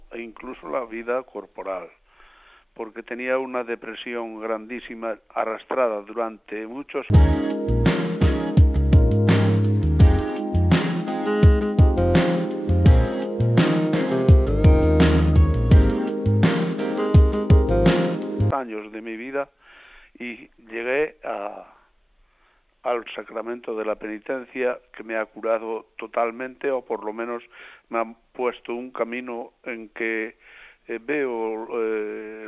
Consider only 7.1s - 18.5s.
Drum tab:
HH |xxxxxxxxxxxxxxxx|xxxxxxxxxxxxxxxx|xxxxxxxxxxxxxxxx|xxxxxxxxxxxxxxxx|
SD |----o-o-----o---|----o-------o---|----o-o-----o---|----o-------o---|
BD |o-----o-o-o-----|o-------o-o-----|o-------o-o---o-|o-------o-o-----|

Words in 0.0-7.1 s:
e incluso la vida corporal porque tenía una depresión grandísima arrastrada durante muchos